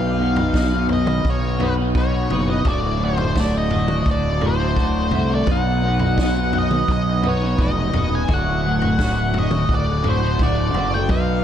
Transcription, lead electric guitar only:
0.00 0.86 F5 medium
0.93 1.27 D#5 medium
1.30 1.63 C#5 medium
1.65 1.73 B4 medium
1.98 2.50 C#5 medium
2.50 2.67 D#5 medium
2.68 3.03 D5 medium
3.05 3.39 C5 medium
3.41 3.56 D5 medium
3.58 4.10 D#5 medium
4.11 4.45 D5 medium
4.47 5.35 C5 medium
5.35 5.50 D5 medium
5.52 6.58 F#5 medium
6.58 6.91 D#5 medium
6.92 7.26 D#5 medium
7.29 7.62 C#5 medium
7.62 8.14 D#5 medium
8.15 8.34 G#5 medium
8.34 9.40 F#5 loud
9.39 9.72 D#5 medium
9.75 10.08 D5 medium
10.10 10.40 C5 medium
10.43 10.96 D5 medium
10.94 11.11 G5 medium
11.11 11.43 F5 medium

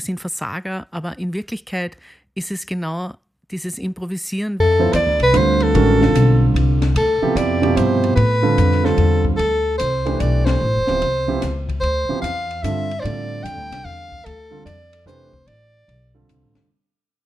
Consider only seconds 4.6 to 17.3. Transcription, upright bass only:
4.60 4.92 F2 medium
4.93 5.06 E2 medium
5.06 5.19 D2 medium
5.20 5.32 C2 medium
5.34 5.73 D2 medium
5.74 6.13 A1 medium
6.14 6.53 B1 medium
6.54 6.94 C2 medium
6.95 7.19 D2 medium
7.22 muted upright bass stroke soft
7.35 7.75 F2 medium
7.77 8.16 G2 medium
8.17 8.56 A2 medium
8.58 8.97 F2 medium
8.98 9.37 E2 medium
9.39 9.79 D2 medium
9.81 10.20 C2 medium
10.20 10.60 B1 medium
10.61 10.77 A1 medium
10.75 10.88 F1 medium
10.89 11.01 D1 medium
11.02 11.41 C2 medium
11.43 11.82 C#2 medium
11.82 12.07 D2 medium
12.09 muted upright bass stroke soft
12.22 12.62 E2 medium
12.63 13.03 G2 medium
13.04 13.43 A2 medium
13.44 13.57 F2 medium
13.57 13.71 D2 medium
13.71 13.84 C2 medium
13.84 14.24 E2 medium
14.26 14.65 D2 medium
14.65 15.05 F2 medium
15.06 15.46 F1 medium
15.47 15.87 A1 medium
15.88 16.28 B1 medium
16.29 16.43 C2 medium
16.43 16.55 A1 soft
16.56 16.68 F1 medium

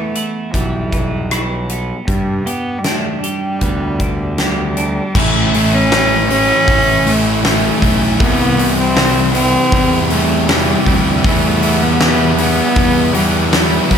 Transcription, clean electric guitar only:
0.00 0.92 E2 medium
0.00 0.54 G3 medium
0.00 0.92 B3 medium
0.00 0.15 E4 medium
0.16 1.31 E4 medium
0.55 2.08 G3 medium
0.93 1.69 B3 medium
1.32 2.08 E4 medium
1.70 2.08 B3 medium
2.08 4.00 G2 medium
2.46 3.22 G4 medium
2.85 3.99 D4 medium
3.24 4.37 G4 medium
3.63 5.15 B3 medium
4.01 4.76 D4 medium
4.38 5.15 G4 medium
4.77 5.15 D4 medium

